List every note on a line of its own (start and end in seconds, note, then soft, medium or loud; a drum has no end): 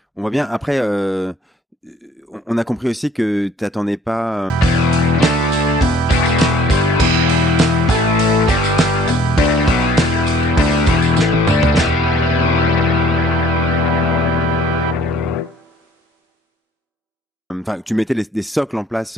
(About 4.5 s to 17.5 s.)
4.50 5.20 E3 medium
4.50 5.21 B3 medium
4.50 5.20 G4 medium
4.61 5.17 E1 loud
4.61 5.20 E2 loud
4.61 5.18 B2 loud
4.61 5.19 E3 loud
4.61 kick loud
4.61 open hi-hat medium
4.61 tambourine soft
4.93 open hi-hat medium
4.93 tambourine soft
5.19 5.76 D2 medium
5.19 5.78 D3 medium
5.19 5.80 D3 medium
5.19 5.79 A3 medium
5.19 5.79 D4 medium
5.19 5.80 A4 medium
5.19 open hi-hat medium
5.19 tambourine medium
5.23 5.81 A3 medium
5.23 snare loud
5.52 open hi-hat medium
5.52 tambourine medium
5.80 6.09 E1 medium
5.80 6.05 E2 medium
5.80 6.05 B2 medium
5.80 8.47 E3 medium
5.80 7.88 B3 medium
5.80 7.87 G4 medium
5.80 kick medium
5.80 open hi-hat medium
5.80 tambourine soft
6.10 6.66 E1 medium
6.10 6.69 E2 medium
6.10 6.69 B2 loud
6.10 6.69 E3 medium
6.10 kick loud
6.10 open hi-hat medium
6.10 tambourine medium
6.26 tambourine medium
6.38 snare loud
6.38 open hi-hat medium
6.38 tambourine loud
6.69 6.98 G1 medium
6.69 6.99 G2 loud
6.69 6.99 D3 loud
6.69 6.99 G3 medium
6.69 kick loud
6.69 open hi-hat medium
6.69 tambourine medium
7.00 7.85 E1 loud
7.00 7.89 E2 loud
7.00 7.88 B2 loud
7.00 7.88 E3 loud
7.00 kick loud
7.00 tambourine soft
7.00 crash medium
7.29 open hi-hat medium
7.29 tambourine soft
7.59 snare loud
7.59 open hi-hat medium
7.59 tambourine loud
7.88 8.45 A1 loud
7.88 8.48 A2 medium
7.88 8.48 E3 medium
7.88 8.49 A3 loud
7.88 8.50 A3 medium
7.88 8.49 A4 medium
7.88 kick loud
7.88 open hi-hat medium
7.88 tambourine medium
8.19 open hi-hat medium
8.19 tambourine soft
8.47 9.04 G1 medium
8.47 9.07 G2 loud
8.47 9.07 D3 medium
8.47 9.07 G3 medium
8.47 9.08 G3 loud
8.47 11.72 G4 medium
8.47 kick loud
8.47 open hi-hat medium
8.47 tambourine medium
8.64 tambourine medium
8.78 snare loud
8.78 open hi-hat medium
8.78 tambourine medium
9.05 9.36 E1 medium
9.05 9.33 E2 medium
9.05 11.73 E3 medium
9.05 11.72 B3 medium
9.05 open hi-hat medium
9.05 tambourine medium
9.09 9.33 B2 medium
9.38 9.66 D2 medium
9.38 9.67 D3 medium
9.38 9.67 A3 loud
9.38 9.68 D4 loud
9.38 kick loud
9.38 open hi-hat medium
9.52 tambourine soft
9.66 9.96 B1 medium
9.66 9.97 B2 medium
9.66 9.98 F#3 medium
9.66 9.98 B3 loud
9.66 kick loud
9.66 open hi-hat medium
9.66 tambourine soft
9.82 tambourine soft
9.97 10.54 E1 loud
9.97 10.57 E2 medium
9.97 10.57 B2 medium
9.97 10.58 E3 medium
9.97 snare loud
9.97 open hi-hat medium
9.97 tambourine medium
10.27 open hi-hat medium
10.27 tambourine medium
10.43 tambourine soft
10.57 10.85 D2 medium
10.57 10.87 D3 medium
10.57 10.88 A3 medium
10.57 10.88 D4 loud
10.57 kick loud
10.57 open hi-hat medium
10.72 tambourine soft
10.86 11.15 E1 medium
10.86 11.17 E2 medium
10.86 11.17 B2 medium
10.86 11.17 E3 loud
10.86 kick loud
10.86 open hi-hat medium
10.86 tambourine medium
11.02 tambourine medium
11.17 11.45 A1 medium
11.17 11.47 A2 medium
11.17 11.47 E3 medium
11.17 11.47 A3 loud
11.17 snare medium
11.17 tambourine medium
11.33 high tom medium
11.47 11.75 D2 medium
11.47 11.77 D3 loud
11.47 11.77 A3 medium
11.47 11.77 D4 medium
11.47 mid tom medium
11.47 tambourine medium
11.62 floor tom medium
11.62 tambourine soft
11.73 14.91 E3 medium
11.73 14.90 B3 medium
11.73 14.90 G4 medium
11.73 tambourine medium
11.77 15.33 E1 medium
11.77 15.36 E2 loud
11.77 15.36 B2 medium
11.77 15.37 E3 loud
11.77 15.38 G3 loud
11.77 15.39 B3 loud
11.77 15.40 E4 loud
11.77 snare loud
11.77 floor tom loud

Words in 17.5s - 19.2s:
euh, Enfin, que tu mettais les- des socles en place.